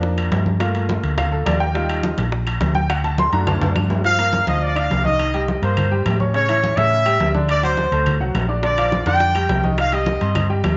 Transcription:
Already playing: F2 F3 A#3 D4
0.03 high bongo, high conga
0.17 high bongo, high conga, high timbale, claves
0.32 G2, high bongo, low bongo, high conga, high timbale, low timbale
0.46 high bongo, high conga
0.60 A3 A#3 F4, high bongo, high conga, high timbale, claves
0.75 high bongo, high conga, high timbale
0.89 high bongo, high conga, low timbale
1.03 D2, high conga, high timbale
1.18 F5, high bongo, high conga, low conga, high timbale, claves
1.32 A4, high bongo, high conga
1.46 D#2 D5, high bongo, low bongo, high conga, high timbale, low timbale, claves
1.60 G5
1.74 G3 D#4 F4, high bongo, high conga, high timbale
1.89 high bongo, high conga, high timbale, claves
2.03 high bongo, high conga, low timbale
2.18 A#1, high conga, high timbale
2.32 high bongo, high conga
2.47 high bongo, high conga, high timbale, claves
2.61 D2, high bongo, low bongo, high conga, high timbale, low timbale
2.75 G5, high bongo, high conga
2.90 F#5, high bongo, high conga, high timbale, claves
3.04 A5, high bongo, high conga, high timbale
3.18 C6, high bongo, high conga, low timbale
3.32 F#2 A3 D4 F#4 A#5, high conga, high timbale
3.47 A5, high bongo, high conga, low conga, high timbale, claves
3.61 F#2, high bongo, high conga, low conga, high timbale
3.75 G2, high bongo, low bongo, high conga, claves
3.90 high conga, low timbale
4.04 F3 F4 F5, high conga, high timbale
4.18 A#3 A#4 A#5, high conga, high timbale, claves
4.33 high conga, low timbale
4.47 D2 F3 F4 D#5 F5, high conga, high timbale
4.62 D5, high conga
4.76 D4 D5 F5 D6, high conga, high timbale, claves
4.90 C2, high conga, high timbale, low timbale
5.04 D#3 D#4 D#5, high conga
5.19 high timbale, claves
5.34 G3 G4 G5, high conga, high timbale
5.48 high conga, low timbale
5.62 G2 A#3 A#4 C5 A#5, high conga, high timbale
5.77 high conga, low conga, high timbale, claves
5.91 G3 G4 G5, high conga
6.05 A2, high conga, high timbale, low timbale, claves
6.20 C#4 C#5 C#6, high conga
6.34 C#3 C#4 C#5, high conga, high timbale
6.48 E3 E4 E5, high conga, high timbale, claves
6.63 high conga, low timbale
6.77 A2 C#3 C#4 C#5 E5, high conga, high timbale
6.92 high conga
7.06 G3 G4 G5, high conga, high timbale, claves
7.20 D2, high conga, high timbale, low timbale
7.34 D3 D4 D5, high conga
7.49 D5, high timbale, claves
7.63 F#3 F#4 C5 F#5, high conga, high timbale
7.77 high conga, low timbale
7.92 D2 A3 A4 A5, high conga, high timbale
8.06 high conga, low conga, high timbale, claves
8.20 C2 F#3 F#4 F#5, high conga
8.35 A#1, high conga, high timbale, low timbale, claves
8.49 D4 D5 D6
8.63 D3 D4 D5, high bongo, high conga, high timbale
8.77 F3 F4 F5, high bongo, high conga, high timbale, claves
8.92 high bongo, high conga, low timbale
9.06 F2 D3 D4 D5 G5, high conga, high timbale
9.20 high bongo, high conga
9.35 G3 G4 G5, high bongo, high conga, high timbale, claves
9.49 C2, high bongo, low bongo, high conga, high timbale, low timbale
9.64 D#3 D#4 D#5, high bongo, high conga
9.78 F5, high bongo, high conga, high timbale, claves
9.92 G3 G4 D#5 G5, high bongo, high conga, high timbale
10.06 high bongo, high conga, low timbale
10.21 G2 C4 C5 C6, high conga, high timbale
10.35 high bongo, high conga, low conga, high timbale, claves
10.49 G3 G4 G5, high bongo, high conga
10.64 D#2, high bongo, low bongo, high conga, high timbale, low timbale, claves

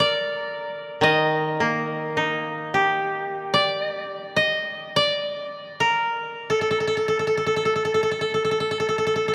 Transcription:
Already playing: A#4
0.00 D5
1.01 D#3 D#5
1.60 A#3
2.17 D#4
2.74 G4
3.54 D5
4.36 D#5
4.96 D5
5.80 A#4
6.50 A4
6.61 A4
6.71 A4
6.80 A4
6.87 A4
6.97 A4
7.08 A4
7.19 A4
7.27 A4
7.37 A4
7.47 A4
7.56 A4
7.65 A4
7.76 A4
7.85 A4
7.94 A4
8.03 A4
8.11 A4
8.21 A4
8.34 A4
8.45 A4
8.51 A4
8.60 A4
8.71 A4
8.80 A4
8.89 A4
8.98 A4
9.07 A4
9.16 A4
9.28 A4

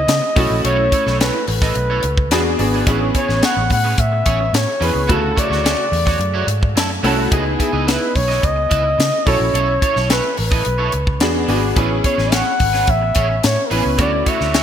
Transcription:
Already playing: G#3 B3 D#4 E4 D#5
0.07 C#3, muted clean electric guitar stroke, snare, closed hi-hat
0.22 muted clean electric guitar stroke
0.36 B1 A3 C#4 E4 F#4 A4 C#5, kick, open hi-hat
0.50 A#1, muted clean electric guitar stroke
0.65 B1 E4 A4 C#5, closed hi-hat
0.78 muted clean electric guitar stroke
0.92 E4 A4 C#5, kick, closed hi-hat
1.06 B1 E4 A4 C#5, snare
1.20 E4 A4 B4 C#5, snare, closed hi-hat
1.33 muted clean electric guitar stroke
1.48 A1 B4, muted clean electric guitar stroke, open hi-hat
1.62 E4 A4 D#5, kick, snare
1.75 B1, muted clean electric guitar stroke, closed hi-hat
1.90 E4 A4 C#5
2.03 C#2, muted clean electric guitar stroke, closed hi-hat
2.18 muted clean electric guitar stroke, kick
2.31 E2 B3 D4 F#4 G#4 B4, snare, closed hi-hat
2.45 muted clean electric guitar stroke
2.59 G#1 B3 D4 F#4 G#4, muted clean electric guitar stroke, open hi-hat
2.73 D4 G#4 B4
2.87 A1 B3 C#4 E4 G#4 B4, kick, closed hi-hat
3.01 muted clean electric guitar stroke
3.15 C#4 G#4 C#5, kick, closed hi-hat
3.28 A1 C#4 G#4 B4, snare
3.42 C#4 G#4 C#5 F#5, snare, closed hi-hat
3.56 A1, muted clean electric guitar stroke
3.70 A2 F#5, muted clean electric guitar stroke, kick, open hi-hat
3.84 C#4 G#4 B4
3.98 A2 E5, kick, closed hi-hat
4.12 muted clean electric guitar stroke
4.26 A1 C#4 G#4 C#5, kick, closed hi-hat
4.40 muted clean electric guitar stroke
4.53 A2 C#5, muted clean electric guitar stroke, snare, closed hi-hat
4.67 muted clean electric guitar stroke
4.80 E2 B3 C#4 E4 G#4 B4, open hi-hat
4.84 B4
4.94 C#2, muted clean electric guitar stroke
5.07 D2 C#3 A3 E4 F#4 C#5 E5, kick, closed hi-hat
5.12 A4
5.22 muted clean electric guitar stroke
5.36 F#4 C#5 D5 E5, kick, closed hi-hat
5.50 D2 F#4 C#5 E5, snare
5.63 F#4 C#5 E5, snare, closed hi-hat
5.77 muted clean electric guitar stroke
5.92 E2, muted clean electric guitar stroke, open hi-hat
6.06 F#4 C#5 F#5, kick, snare
6.19 F#2, muted clean electric guitar stroke, closed hi-hat
6.34 F#4 C#5 E5
6.47 G#2, muted clean electric guitar stroke, closed hi-hat
6.62 muted clean electric guitar stroke, kick
6.75 F#2 F#3 E4 A4, muted clean electric guitar stroke, snare, closed hi-hat
6.89 muted clean electric guitar stroke
7.03 C2 F#3 A3 C#4 E4 F#4 A4 C#5 E5, open hi-hat
7.18 muted clean electric guitar stroke
7.31 C#2 B3 D#4 E4 G#4 B4 D#5, kick, closed hi-hat
7.45 muted clean electric guitar stroke
7.59 E4 G#4 B4 E5, kick, closed hi-hat
7.73 C#2 E4 B4 D#5
7.86 E4 B4 E5, snare, closed hi-hat
8.00 muted clean electric guitar stroke
8.15 B1 C#5, muted clean electric guitar stroke, kick, open hi-hat
8.28 E4 B4 D#5, snare
8.43 C#2 D#5, kick, closed hi-hat
8.56 muted clean electric guitar stroke
8.70 C#2 E4 B4 E5, kick, closed hi-hat
8.84 muted clean electric guitar stroke
8.98 C#3, muted clean electric guitar stroke, snare, closed hi-hat
9.12 muted clean electric guitar stroke
9.26 B1 C#4 E4 F#4 A4 C#5, kick, open hi-hat
9.40 A#1, muted clean electric guitar stroke
9.53 B1 E4 A4 C#5, closed hi-hat
9.68 muted clean electric guitar stroke
9.82 E4 A4 C#5, kick, closed hi-hat
9.96 B1 E4 A4 C#5, snare
10.09 E4 A4 B4 C#5, snare, closed hi-hat
10.24 muted clean electric guitar stroke
10.37 A1 B4, muted clean electric guitar stroke, open hi-hat
10.51 E4 A4 D#5, kick
10.64 B1, muted clean electric guitar stroke, closed hi-hat
10.78 E4 A4 C#5
10.92 C#2, muted clean electric guitar stroke, closed hi-hat
11.07 muted clean electric guitar stroke, kick
11.20 E2 B3 D4 F#4 G#4, muted clean electric guitar stroke, snare, closed hi-hat
11.34 muted clean electric guitar stroke
11.48 G#1 B3 D4 F#4 G#4 B4, open hi-hat
11.62 muted clean electric guitar stroke
11.76 A1 B3 C#4 E4 G#4 B4, kick, closed hi-hat
11.90 muted clean electric guitar stroke
12.04 C#4 G#4 C#5, kick, closed hi-hat
12.18 A1 C#4 G#4 B4, snare
12.32 C#4 G#4 C#5 F#5, snare, closed hi-hat
12.45 muted clean electric guitar stroke
12.60 G#1, muted clean electric guitar stroke, kick, open hi-hat
12.73 C#4 G#4 B4, snare
12.87 A1 E5, kick, closed hi-hat
13.02 muted clean electric guitar stroke
13.15 A1 C#4 G#4 C#5, kick, closed hi-hat
13.29 muted clean electric guitar stroke
13.43 A2 C#5, muted clean electric guitar stroke, snare, closed hi-hat
13.56 muted clean electric guitar stroke
13.67 C#4 G#4 A#4
13.71 A1 B3 C#4 E4 B4, open hi-hat
13.84 C#2, muted clean electric guitar stroke
13.97 D2 A3 C#4 E4 F#4 C#5 D5, kick, closed hi-hat
14.12 muted clean electric guitar stroke
14.26 E4 F#4 C#5 E5, kick, closed hi-hat
14.40 D2 E4 F#4 C#5, snare
14.53 E4 F#4 C#5, snare, closed hi-hat

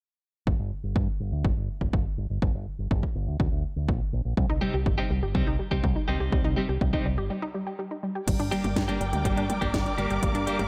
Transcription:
0.47 G1, kick
0.59 G1
0.83 G1
0.96 G2, kick
1.20 G1
1.32 D2
1.44 G1, kick
1.57 G1
1.81 G1, kick
1.93 G1, kick
2.18 G1
2.30 G1
2.42 G1, kick
2.54 G1
2.79 G1
2.91 G1, kick
3.03 kick
3.15 G1
3.27 D2
3.40 D2, kick
3.52 D2
3.76 D2
3.89 A#1, kick
4.13 A#1
4.25 A#1
4.37 C2 G3, kick
4.49 C2 D#4
4.61 C3 G3 C4 D#4 G4
4.74 C2 G4
4.86 G1 G3, kick
4.98 C3 G3 C4 D#4 G4
5.10 C2 G3
5.22 G1 G4
5.35 C2 C3 G3 C4 D#4 G4, kick
5.47 C2 D#4
5.59 G3
5.71 C2 C3 G3 C4 D#4 G4, kick
5.83 C2 G3, kick
5.96 D#4
6.08 C2 C3 G3 C4 D#4 G4
6.20 C2 G4
6.32 C2 G3, kick
6.44 C2 D#4
6.56 C3 G3 C4 D#4 G4
6.69 C2 G4
6.81 C2 G3, kick
6.93 C3 G3 C4 D#4 G4, kick
7.05 C2 G3
7.17 G1 G4
7.30 G3
7.42 D#4
7.54 G3
7.67 G4
7.79 G3
7.91 D#4
8.03 G3
8.15 G4
8.28 G1 G3 A#4 D5 G5 D6, kick, closed hi-hat, crash
8.40 G1 D4, closed hi-hat
8.51 G2 G3 A#3 D4 G4, closed hi-hat
8.64 G1 G4, closed hi-hat, high tom
8.76 G2 G3, kick, snare, closed hi-hat
8.88 G2 G3 A#3 D4 G4, closed hi-hat
9.01 G1 G3, closed hi-hat
9.13 D2 G4, closed hi-hat, high tom
9.24 G1 G2 G3 A#3 D4 G4, kick, closed hi-hat
9.37 G1 D4, closed hi-hat
9.50 G3, closed hi-hat, high tom
9.61 G1 G2 G3 A#3 D4 G4, kick, closed hi-hat
9.74 G1 G3, kick, snare, closed hi-hat, high tom
9.86 D4, closed hi-hat
9.98 G1 G2 G3 A#3 D4 G4, closed hi-hat
10.10 G1 G4, closed hi-hat
10.23 G1 G3 F5, kick, closed hi-hat
10.35 G1 D4, closed hi-hat
10.47 G2 G3 A#3 D4 G4, closed hi-hat
10.59 G1 G4, closed hi-hat, high tom

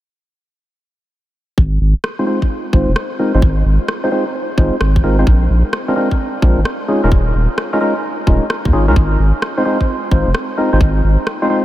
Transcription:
1.58 G#1, kick
1.81 G#1
2.04 cross-stick
2.19 G#3 C4 D#4 F4 C5
2.27 G#3 C4 D#4 F4 C5
2.42 kick
2.73 G#1 G#3 C4 D#4 F4 C5, kick
2.88 F1
2.96 cross-stick
3.19 G#3 C4 D#4 F4 A#4
3.34 G#1 G#3 C4 D#4 F4 C5
3.42 G#1, kick
3.65 G#1
3.88 cross-stick
4.04 G#3 C4 D#4 F4 C5
4.12 G#3 C4 D#4 F4 C5
4.58 G#1 G#3 C4 D#4 F4 C5, kick
4.81 G#1, cross-stick
4.96 kick
5.04 G#1 G#3 C4 D#4 F4 A#4
5.19 G#3 C4 D#4 F4 C5
5.27 A#1, kick
5.50 A#1
5.73 cross-stick
5.88 G#3 C4 D4 F4 A#4
5.96 G#3 C4 D4 F4 A#4
6.11 kick
6.42 A#1 G#3 C4 D4 F4 A#4, kick
6.58 G#1
6.65 cross-stick
6.88 G#3 C#4 D#4 F4 G#4
7.04 D#1 G#3 C#4 D#4 F4 A#4
7.12 D#1, kick
7.35 D#1
7.58 cross-stick
7.73 G#3 C#4 D#4 F4 A#4
7.81 G#3 C#4 D#4 F4 A#4
8.27 D#1 G#3 C#4 D#4 F4 A#4, kick
8.50 cross-stick
8.65 D#2, kick
8.73 G#1 G#3 C#4 D#4 F4 G#4
8.88 C#2 G#3 C#4 D#4 F4 A#4
8.96 G#1, kick
9.19 G#1
9.42 cross-stick
9.57 G#3 C4 D#4 F4 C5
9.65 G#3 C4 D#4 F4 C5
9.81 kick
10.11 G#1 G#3 C4 D#4 F4 C5, kick
10.27 F1
10.35 cross-stick
10.58 G#3 C4 D#4 F4 A#4
10.73 G#1 G#3 C4 D#4 F4 C5
10.81 G#1, kick
11.04 G#1
11.27 cross-stick
11.42 G#3 C4 D#4 F4 C5
11.50 G#3 C4 D#4 F4 C5

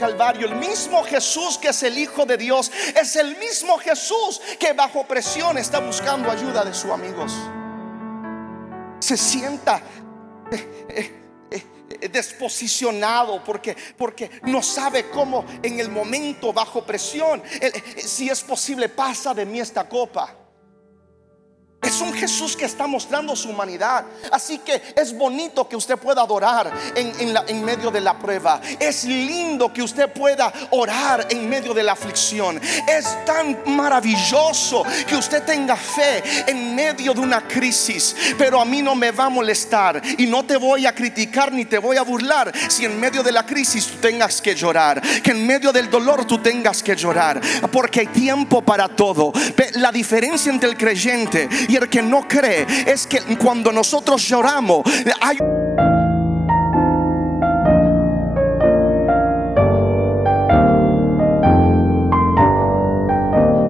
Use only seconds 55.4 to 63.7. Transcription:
Already playing: A#0 A#1 A#3 D#4 F#4 C5 C#5 D#5
55.78 A0 A1 F5
56.49 A#5
56.73 C4 D#4 F4 A5
57.42 F5
57.62 A#0 D#5
57.67 A#1
58.37 C#5
58.61 A#3 C#4 F4 D#5
59.08 F5
59.56 G1 G2 A#3 D4 G4 D5
60.25 G5
60.49 D#1 D#2 C4 D#4 G4 F5
61.19 D#5
61.43 F1 F2 A3 D#4 G4 G5
62.12 C6
62.37 G1 G2 G3 D4 G4 A#5
63.09 G5
63.33 D#1 D#2 G3 C4 G4 D#5

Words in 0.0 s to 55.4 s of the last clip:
Calvario, el mismo Jesús que es el Hijo de Dios, es el mismo Jesús que bajo presión está buscando ayuda de sus amigos. Se sienta. Eh, eh, eh, desposicionado porque, porque no sabe cómo en el momento bajo presión, si es posible, pasa de mí esta copa. Es un Jesús que está mostrando su humanidad. Así que es bonito que usted pueda adorar en, medio de la prueba. Es lindo que usted pueda orar en medio de la aflicción. Es tan maravilloso que usted tenga fe en medio de una crisis. Pero a mí no me va a molestar. Y no te voy a criticar ni te voy a burlar si en medio de la crisis tú tengas que llorar. Que en medio del dolor tú tengas que llorar. Porque hay tiempo para todo. La diferencia entre el creyente y el que no cree es que cuando nosotros lloramos, hay